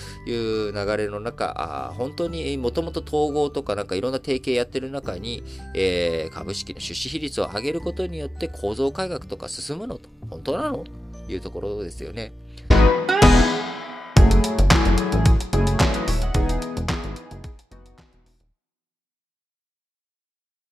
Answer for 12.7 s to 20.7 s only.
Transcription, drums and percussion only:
13.22 kick loud
13.22 snare loud
13.22 crash medium
14.17 kick loud
14.17 closed hi-hat medium
14.31 closed hi-hat medium
14.44 closed hi-hat medium
14.59 closed hi-hat soft
14.71 kick loud
14.71 snare loud
14.71 clap loud
14.71 closed hi-hat medium
14.85 closed hi-hat soft
14.98 closed hi-hat medium
15.12 closed hi-hat medium
15.26 kick loud
15.26 closed hi-hat medium
15.41 closed hi-hat medium
15.53 closed hi-hat medium
15.67 closed hi-hat medium
15.80 kick loud
15.80 snare loud
15.80 clap medium
15.80 closed hi-hat medium
15.94 closed hi-hat medium
16.08 open hi-hat medium
16.22 closed hi-hat soft
16.34 kick loud
16.34 closed hi-hat medium
16.49 closed hi-hat medium
16.62 closed hi-hat medium
16.77 closed hi-hat medium
16.89 kick loud
16.89 snare loud
16.89 clap loud
16.89 closed hi-hat medium
17.04 closed hi-hat soft
17.16 closed hi-hat medium
17.31 closed hi-hat medium
17.44 kick loud
17.44 closed hi-hat medium
17.59 closed hi-hat medium
17.72 closed hi-hat medium
17.86 closed hi-hat medium
17.98 kick loud
17.98 snare loud
17.98 clap medium
17.98 closed hi-hat medium
18.13 closed hi-hat medium
18.26 open hi-hat medium
18.40 closed hi-hat soft

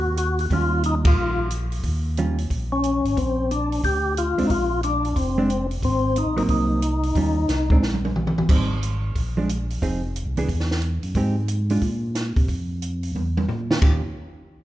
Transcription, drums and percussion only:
0.17 closed hi-hat medium
0.39 open hi-hat soft
0.50 kick soft
0.50 open hi-hat soft
0.83 closed hi-hat medium
1.05 kick medium
1.05 ride medium
1.50 closed hi-hat soft
1.72 open hi-hat soft
1.84 kick soft
1.84 open hi-hat soft
2.17 closed hi-hat soft
2.38 open hi-hat soft
2.50 kick soft
2.50 open hi-hat soft
2.83 closed hi-hat soft
3.05 open hi-hat soft
3.17 kick soft
3.17 open hi-hat soft
3.51 closed hi-hat soft
3.72 open hi-hat soft
3.84 kick soft
3.84 open hi-hat soft
4.17 closed hi-hat medium
4.38 open hi-hat soft
4.50 kick soft
4.50 open hi-hat soft
4.83 closed hi-hat soft
5.05 open hi-hat soft
5.16 kick soft
5.16 open hi-hat soft
5.50 closed hi-hat soft
5.71 open hi-hat soft
5.83 kick soft
5.83 open hi-hat soft
6.16 closed hi-hat soft
6.37 open hi-hat soft
6.49 kick soft
6.49 open hi-hat soft
6.82 closed hi-hat medium
7.03 open hi-hat soft
7.15 kick soft
7.15 open hi-hat soft
7.49 snare soft
7.49 closed hi-hat soft
7.70 kick medium
7.83 snare soft
7.94 high tom soft
8.05 high tom medium
8.16 mid tom medium
8.27 mid tom medium
8.38 mid tom medium
8.49 kick medium
8.49 crash medium
8.83 closed hi-hat soft
9.15 kick soft
9.15 open hi-hat soft
9.49 closed hi-hat soft
9.70 open hi-hat soft
9.82 kick soft
9.82 open hi-hat soft
10.16 closed hi-hat soft
10.37 open hi-hat soft
10.49 kick soft
10.49 open hi-hat soft
10.60 snare soft
10.71 snare soft
10.82 closed hi-hat soft
11.03 open hi-hat soft
11.15 kick soft
11.15 open hi-hat soft
11.48 closed hi-hat soft
11.70 open hi-hat soft
11.82 kick soft
11.82 open hi-hat soft
12.15 snare soft
12.15 closed hi-hat soft
12.36 kick soft
12.36 open hi-hat soft
12.48 kick soft
12.48 open hi-hat soft
12.82 closed hi-hat soft
13.03 open hi-hat soft
13.16 high tom soft
13.37 high tom medium
13.49 floor tom medium
13.71 snare medium
13.82 kick medium
13.82 ride bell medium

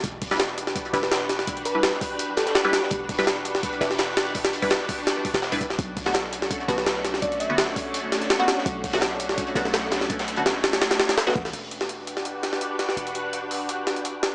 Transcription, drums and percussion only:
0.04 kick loud
0.04 closed hi-hat medium
0.22 kick loud
0.22 closed hi-hat medium
0.22 open hi-hat medium
0.31 snare medium
0.31 snare soft
0.39 snare loud
0.39 closed hi-hat medium
0.58 closed hi-hat medium
0.67 snare soft
0.76 kick loud
0.76 closed hi-hat medium
0.85 closed hi-hat soft
0.94 snare soft
0.94 closed hi-hat medium
1.03 snare soft
1.12 snare loud
1.12 closed hi-hat medium
1.29 snare soft
1.29 closed hi-hat medium
1.39 snare soft
1.47 kick loud
1.47 closed hi-hat medium
1.57 closed hi-hat soft
1.65 closed hi-hat medium
1.83 snare loud
1.83 closed hi-hat medium
2.01 kick loud
2.01 closed hi-hat medium
2.01 open hi-hat medium
2.19 closed hi-hat medium
2.37 snare medium
2.37 closed hi-hat medium
2.47 snare soft
2.47 closed hi-hat soft
2.55 snare loud
2.55 closed hi-hat medium
2.73 snare loud
2.73 closed hi-hat medium
2.83 snare soft
2.91 kick loud
2.91 closed hi-hat medium
3.09 kick loud
3.09 closed hi-hat medium
3.09 open hi-hat medium
3.18 snare soft
3.18 snare medium
3.27 snare loud
3.27 closed hi-hat medium
3.27 closed hi-hat loud
3.45 closed hi-hat medium
3.55 snare soft
3.63 kick loud
3.63 closed hi-hat medium
3.72 closed hi-hat soft
3.81 snare soft
3.81 closed hi-hat medium
3.91 snare soft
3.98 snare loud
3.98 closed hi-hat medium
4.17 snare loud
4.17 closed hi-hat medium
4.35 kick medium
4.35 closed hi-hat medium
4.35 open hi-hat medium
4.45 snare loud
4.45 closed hi-hat medium
4.53 closed hi-hat medium
4.62 kick medium
4.62 open hi-hat medium
4.70 snare loud
4.70 closed hi-hat medium
4.89 kick loud
4.89 closed hi-hat medium
4.89 open hi-hat medium
5.07 snare loud
5.07 closed hi-hat medium
5.25 kick medium
5.25 closed hi-hat medium
5.25 open hi-hat medium
5.34 snare soft
5.34 snare loud
5.34 closed hi-hat medium
5.42 snare loud
5.42 closed hi-hat medium
5.52 kick medium
5.52 open hi-hat medium
5.61 kick loud
5.61 closed hi-hat medium
5.70 snare medium
5.70 snare soft
5.79 kick loud
5.79 closed hi-hat medium
5.97 kick loud
5.97 closed hi-hat medium
5.97 open hi-hat medium
6.05 snare soft
6.05 snare medium
6.14 snare loud
6.14 closed hi-hat medium
6.33 closed hi-hat medium
6.42 snare soft
6.51 kick loud
6.51 closed hi-hat medium
6.60 closed hi-hat soft
6.69 snare soft
6.69 closed hi-hat medium
6.78 snare soft
6.86 snare loud
6.86 closed hi-hat medium
7.05 snare soft
7.05 closed hi-hat medium
7.14 snare soft
7.22 kick loud
7.22 closed hi-hat medium
7.32 closed hi-hat soft
7.40 closed hi-hat medium
7.58 snare loud
7.58 closed hi-hat medium
7.76 kick loud
7.76 closed hi-hat medium
7.76 open hi-hat medium
7.94 closed hi-hat medium
8.12 snare medium
8.12 closed hi-hat medium
8.22 snare soft
8.22 closed hi-hat soft
8.30 snare loud
8.30 closed hi-hat medium
8.48 snare loud
8.48 closed hi-hat medium
8.58 snare soft
8.66 kick loud
8.66 closed hi-hat medium
8.84 kick loud
8.84 closed hi-hat medium
8.84 open hi-hat medium
8.93 snare medium
8.93 snare soft
9.01 snare loud
9.01 closed hi-hat medium
9.20 closed hi-hat medium
9.29 snare soft
9.38 kick loud
9.38 closed hi-hat medium
9.47 closed hi-hat soft
9.55 snare soft
9.55 closed hi-hat medium
9.65 snare soft
9.73 snare loud
9.73 closed hi-hat medium
9.92 snare loud
9.92 snare soft
9.92 closed hi-hat medium
10.01 snare soft
10.10 kick loud
10.10 closed hi-hat medium
10.19 snare loud
10.19 closed hi-hat medium
10.19 closed hi-hat soft
10.28 closed hi-hat medium
10.36 closed hi-hat medium
10.46 snare loud
10.46 closed hi-hat medium
10.63 snare loud
10.63 closed hi-hat medium
10.73 snare loud
10.73 closed hi-hat medium
10.81 snare loud
10.81 closed hi-hat medium
10.91 snare loud
10.91 closed hi-hat medium
10.99 snare loud
10.99 closed hi-hat medium
11.09 snare loud
11.09 closed hi-hat medium
11.18 snare loud
11.18 closed hi-hat medium
11.27 snare loud
11.27 closed hi-hat medium
11.36 kick loud
11.36 closed hi-hat medium
11.45 snare soft
11.45 open hi-hat medium
11.53 closed hi-hat medium
11.71 closed hi-hat medium
11.81 snare medium
11.89 closed hi-hat medium
12.07 closed hi-hat medium
12.17 snare soft
12.25 closed hi-hat medium
12.43 snare soft
12.43 closed hi-hat medium
12.53 snare soft
12.61 closed hi-hat medium
12.79 snare soft
12.79 closed hi-hat medium
12.89 snare soft
12.97 closed hi-hat medium
13.07 closed hi-hat soft
13.15 closed hi-hat medium
13.33 closed hi-hat medium
13.51 open hi-hat medium
13.69 closed hi-hat medium
13.87 snare medium
13.87 closed hi-hat medium
13.96 closed hi-hat soft
14.05 closed hi-hat medium
14.23 snare loud
14.23 closed hi-hat medium

